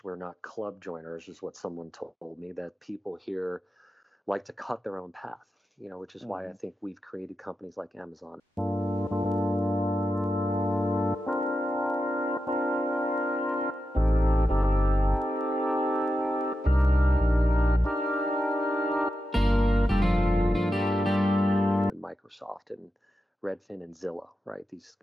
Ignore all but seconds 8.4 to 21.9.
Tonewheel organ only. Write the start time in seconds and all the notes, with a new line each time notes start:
8.57 G2 A#3 D4 F4 A4
9.10 G2 A#3 D4 F4 A4
9.24 G2 A#3 D4 F4 A4
11.26 C4 D4 F4 A#4
12.47 C4 D4 F4 A#4
13.95 C4 D#4 G4 A4
14.49 C4 D#4 G4 A4
14.62 C4 D#4 G4 A4
16.64 D4 D#4 G4 A#4
17.84 D4 D#4 G4 A#4
19.35 G2 A#3 D4 F4 A#4
19.89 G2 A#3 D4 F4 A4
20.03 G2 A#3 D4 F4 A4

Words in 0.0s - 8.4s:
We're not club joiners, is what someone told me. That people here like to cut their own path, you know, which is mm-hmm. why I mm-hmm. think we've created companies like Amazon